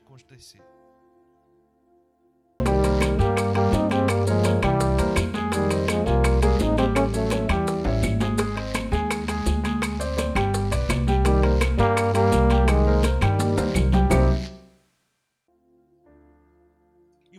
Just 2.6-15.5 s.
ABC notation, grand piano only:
X:1
M:4/4
L:1/8
Q:1/4=168
K:Cm
V:1 name="Grand piano"
[G,Gg] [B,Bc]2 [G,Gg]2 [G,Gg]2 [G,Gg]- | [G,Gg] [B,B_d] [B,Bd] [G,Gg]2 [B,Bc]2 [A,Aa] | [A,Aa] [Cce]2 [F,Fa]2 [A,Aa]2 [G,Gg]- | [G,Gg] [^C^c=e] [Cce] [G,Gg]2 [Cce]2 [A,Aa] |
[A,Aa] [Cce]2 [A,Aa]2 [A,Aa]2 [A,Aa]- | [A,Aa] [Ccd] [Ccd] [G,Gg]2 [=B,=Bd]2 [G,Gg] | [G,Gg] [B,Bc]2 [G,Gg]2 [G,Gg]2 [G,Gg]- | [G,Gg] [B,Bc] [B,Bc] [G,Gg]2 [B,Bc]2 [G,Gg] |
[C,G,B,CEG] z6 z |]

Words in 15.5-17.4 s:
E